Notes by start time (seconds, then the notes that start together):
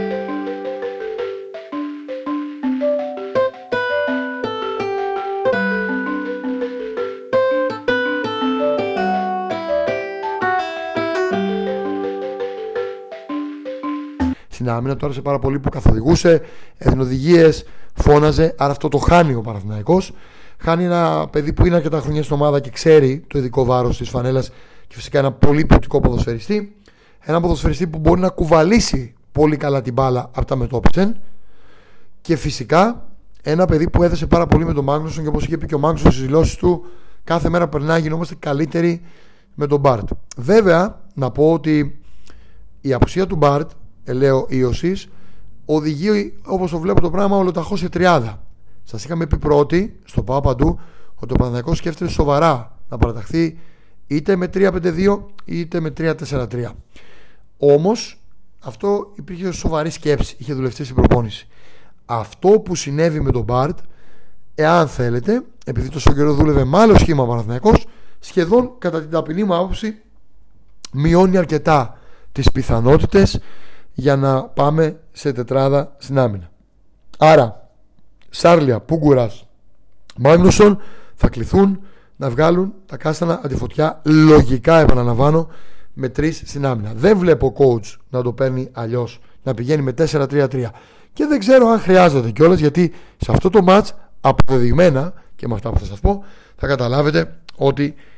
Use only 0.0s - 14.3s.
Already playing: G3 G4 A4
0.11 C5
0.28 D4
0.47 B4
0.65 C5
0.82 B4
1.00 A4
1.18 G4 B4
1.54 E5
1.72 D4
2.08 C5
2.26 D4
2.63 C4
2.81 D5
2.99 F#5
3.17 G4
3.35 C5 E5
3.54 F#5
3.72 B4 E5
3.90 D5
4.07 C4 E5
4.44 A4
4.62 G4
4.80 G4
4.98 F#5
5.16 G4
5.45 C5
5.53 G3 B4
5.71 A4
5.89 C4
6.06 D4
6.25 B4
6.44 C4
6.61 B4
6.80 A4
6.97 G4 B4
7.33 C5 E5
7.51 D4
7.70 A4
7.88 C4 B4
8.05 D4
8.24 A4
8.41 C4
8.60 D5
8.78 G4 F#5
8.96 G3 F#4
9.14 E5
9.50 E4 E5
9.68 D5
9.87 G4 C5 E5
10.23 A5
10.41 F#4 G4
10.59 E4
10.76 F#5
10.95 E4 G4
11.15 F#4
11.31 G3 G4
11.49 A4
11.67 C5
11.85 D4
12.03 B4
12.22 C5
12.40 B4
12.57 A4
12.76 G4 B4
13.12 E5
13.29 D4
13.65 C5
13.83 D4
14.20 C4, djembe bass